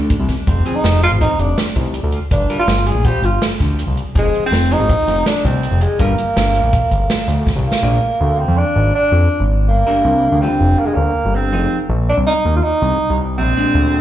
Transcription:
Already playing: analog synth bass D2
0.10 kick, closed hi-hat
0.20 analog synth bass C2
0.29 kick, snare, closed hi-hat
0.47 analog synth bass F1, tenor saxophone C4, kick, closed hi-hat
0.65 hollow-body jazz guitar F3 C4 G#4, closed hi-hat
0.75 tenor saxophone D#4
0.84 analog synth bass F1, snare, closed hi-hat
1.03 tenor saxophone F4, closed hi-hat
1.11 analog synth bass G#1
1.21 hollow-body jazz guitar F3 C4 D#4, tenor saxophone D#4, kick, closed hi-hat
1.39 analog synth bass F1, tenor saxophone D4, closed hi-hat
1.58 snare, closed hi-hat
1.76 analog synth bass C2, kick, closed hi-hat
1.94 closed hi-hat
2.03 analog synth bass D2
2.12 closed hi-hat
2.31 analog synth bass G1, tenor saxophone D4, kick, closed hi-hat
2.50 hollow-body jazz guitar G3 F4 A#4, closed hi-hat
2.59 tenor saxophone F4
2.67 analog synth bass G1, snare, closed hi-hat
2.87 tenor saxophone G#4, closed hi-hat
2.95 analog synth bass A#1
3.04 hollow-body jazz guitar G3 F4 C5, tenor saxophone G4, kick, closed hi-hat
3.23 analog synth bass G1, tenor saxophone F4, closed hi-hat
3.42 snare, closed hi-hat
3.60 analog synth bass D2, kick, snare, closed hi-hat
3.79 closed hi-hat
3.87 analog synth bass C2
3.97 closed hi-hat
4.15 analog synth bass F1, hollow-body jazz guitar F3 C4 G#4, tenor saxophone G#3, kick, closed hi-hat
4.34 closed hi-hat
4.46 tenor saxophone C4
4.51 analog synth bass F1, snare, closed hi-hat
4.71 hollow-body jazz guitar F3 C4 G#4, tenor saxophone D#4, closed hi-hat
4.80 analog synth bass G#1
4.89 kick, closed hi-hat
5.08 analog synth bass F1, snare, closed hi-hat
5.26 tenor saxophone D4, snare, closed hi-hat
5.45 analog synth bass C2, tenor saxophone C4, kick, closed hi-hat
5.63 closed hi-hat
5.71 analog synth bass F1
5.81 tenor saxophone G#3, closed hi-hat
5.99 analog synth bass G1, hollow-body jazz guitar G3 F4 A#4, tenor saxophone A#3, kick, closed hi-hat
6.18 closed hi-hat
6.36 analog synth bass G1, snare, closed hi-hat
6.55 closed hi-hat
6.63 analog synth bass A#1
6.73 kick, closed hi-hat
6.91 analog synth bass G1, kick, closed hi-hat
7.10 snare, closed hi-hat
7.28 analog synth bass D2, closed hi-hat
7.47 kick, snare
7.56 analog synth bass C2, kick
7.67 tenor saxophone A#3
7.72 snare
7.83 analog synth bass A#1, hollow-body jazz guitar A#3 G#4 D5
8.21 analog synth bass D2
8.39 tenor saxophone C4
8.48 analog synth bass F2
8.57 tenor saxophone D4
8.76 analog synth bass G#1
8.95 tenor saxophone D4
9.12 analog synth bass F2
9.40 analog synth bass G#1
9.68 analog synth bass G1, tenor saxophone A#3
9.87 hollow-body jazz guitar G3 D4 A#4
10.04 analog synth bass C2
10.32 analog synth bass D2
10.42 hollow-body jazz guitar G3 D4 F4, tenor saxophone C4
10.60 analog synth bass F1
10.79 tenor saxophone A#3
10.86 tenor saxophone G#3
10.94 analog synth bass D2, tenor saxophone A#3
11.25 analog synth bass G1
11.35 tenor saxophone C4
11.52 analog synth bass F1, hollow-body jazz guitar F3 D#4 G#4
11.89 analog synth bass A#1
12.09 tenor saxophone D4
12.17 analog synth bass C2
12.27 tenor saxophone D#4
12.45 analog synth bass D#2
12.56 tenor saxophone F4
12.63 tenor saxophone D#4
12.82 analog synth bass C2
13.10 analog synth bass C2
13.38 analog synth bass A#1, tenor saxophone C4
13.57 hollow-body jazz guitar A#2 G#3 D4
13.75 analog synth bass D2

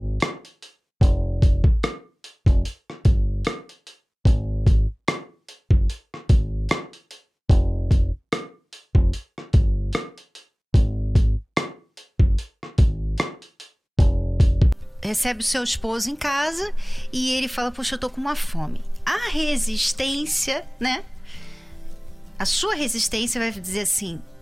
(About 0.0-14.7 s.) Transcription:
Already playing: fingered electric bass G#1
0.20 cross-stick, closed hi-hat
0.45 closed hi-hat
0.62 closed hi-hat
1.01 fingered electric bass F1, kick, closed hi-hat
1.42 kick, closed hi-hat
1.64 kick
1.83 cross-stick, closed hi-hat
2.24 closed hi-hat
2.46 fingered electric bass F1, kick, closed hi-hat
2.65 closed hi-hat
2.90 cross-stick
3.05 fingered electric bass G1, kick, closed hi-hat
3.45 cross-stick, closed hi-hat
3.69 closed hi-hat
3.87 closed hi-hat
4.25 fingered electric bass G#1, kick, closed hi-hat
4.67 kick, closed hi-hat
5.08 cross-stick, closed hi-hat
5.49 closed hi-hat
5.71 fingered electric bass F#1, kick
5.90 closed hi-hat
6.14 cross-stick
6.29 fingered electric bass G#1, kick, closed hi-hat
6.69 cross-stick, closed hi-hat
6.93 closed hi-hat
7.11 closed hi-hat
7.50 fingered electric bass F1, kick, closed hi-hat
7.91 kick, closed hi-hat
8.32 cross-stick, closed hi-hat
8.73 closed hi-hat
8.95 fingered electric bass F1, kick
9.13 closed hi-hat
9.38 cross-stick
9.53 fingered electric bass G1, kick, closed hi-hat
9.93 cross-stick, closed hi-hat
10.18 closed hi-hat
10.35 closed hi-hat
10.74 fingered electric bass G#1, kick, closed hi-hat
11.15 kick, closed hi-hat
11.57 cross-stick, closed hi-hat
11.97 closed hi-hat
12.20 fingered electric bass F#1, kick
12.38 closed hi-hat
12.63 cross-stick
12.78 fingered electric bass G#1, kick, closed hi-hat
13.18 cross-stick, closed hi-hat
13.42 closed hi-hat
13.60 closed hi-hat
13.99 fingered electric bass F1, kick, closed hi-hat
14.40 kick, closed hi-hat
14.62 kick

